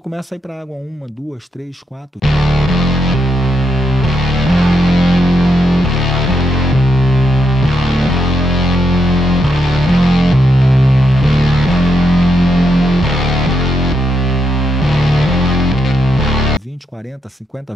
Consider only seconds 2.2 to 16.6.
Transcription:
<<
  \new Staff \with { instrumentName = "Distorted electric guitar" } { \clef bass \time 4/4 \key d \minor \tempo 4 = 67 d,8 f,8 c4 d,8 f,4. | d,8 f,8 c4 d,8 f,4. | d,8 f,8 c4 d,8 f,4. | d,8 f,8 c4 d,8 f,8 c8 d,8 | }
  \new Staff \with { instrumentName = "Distorted electric guitar" } { \clef bass \time 4/4 \key d \minor d,8 f,8 c4 d,8 f,4. | d,8 f,8 c4 d,8 f,4. | d,8 f,8 c4 d,8 f,4. | d,8 f,8 c4 d,8 f,8 c8 d,8 | }
  \new Staff \with { instrumentName = "Fingered electric bass" } { \clef bass \time 4/4 \key d \minor d,,8 f,,8 c,4 d,,8 f,,4. | d,,8 f,,8 c,4 d,,8 f,,4. | d,,8 f,,8 c,4 d,,8 f,,4. | d,,8 f,,8 c,4 d,,8 f,,8 c,8 d,,8 | }
>>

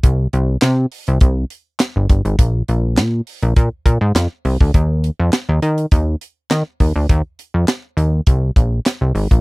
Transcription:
<<
  \new Staff \with { instrumentName = "Analog synth bass" } { \clef bass \time 4/4 \key ees \major \tempo 4 = 102 c,8 c,8 c8 r16 c,16 c,8 r8. g,,16 g,,16 aes,,16 | bes,,8 bes,,8 bes,8 r16 bes,,16 bes,16 r16 bes,16 aes,16 f,16 r16 c,16 d,16 | ees,8. f,16 r16 ees,16 ees8 ees,8 r8 ees16 r16 ees,16 d,16 | ees,16 r8 f,16 r8 ees,8 c,8 bes,,8 r16 c,16 aes,,16 bes,,16 | }
  \new DrumStaff \with { instrumentName = "Drums" } \drummode { \time 4/4 <hh bd>8 hh8 <hc hh sn>8 hho16 hh16 <hh bd>8 hh8 <hc hh sn>8 <hh bd>16 hh16 | <hh bd>8 hh8 <hc hh sn>8 hho16 hh16 <hh bd>8 <hh bd>8 <hc hh sn>8 hho16 bd16 | <hh bd>8 hh8 <hc hh sn>8 hh16 hh16 <hh bd>8 hh8 <hc hh sn>8 <hho bd>8 | <hh bd>8 hh8 <hc hh sn>8 hh8 <hh bd>8 <hh bd>8 <hc hh sn>8 hho16 <hh bd>16 | }
>>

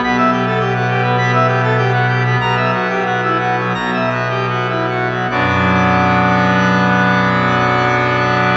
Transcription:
<<
  \new Staff \with { instrumentName = "Pipe organ" } { \time 4/4 \key b \minor \tempo 4 = 84 b''16 e''16 g'16 a'16 g'16 fis'16 g'16 b16 b''16 e''16 g'16 a'16 g'16 fis'16 g'16 b16 | ais''16 e''16 fis'16 g'16 fis'16 e'16 fis'16 fis16 ais''16 e''16 fis'16 g'16 fis'16 e'16 fis'16 fis16 | <b,, fis, fis b d' fis'>1 | }
  \new Staff \with { instrumentName = "Pipe organ" } { \clef bass \time 4/4 \key b \minor << { b,2 b16 r4. r16 | b,2 b,2 | r1 | } \\ { b,,1 | b,,2 b,,2 | r1 | } >> }
>>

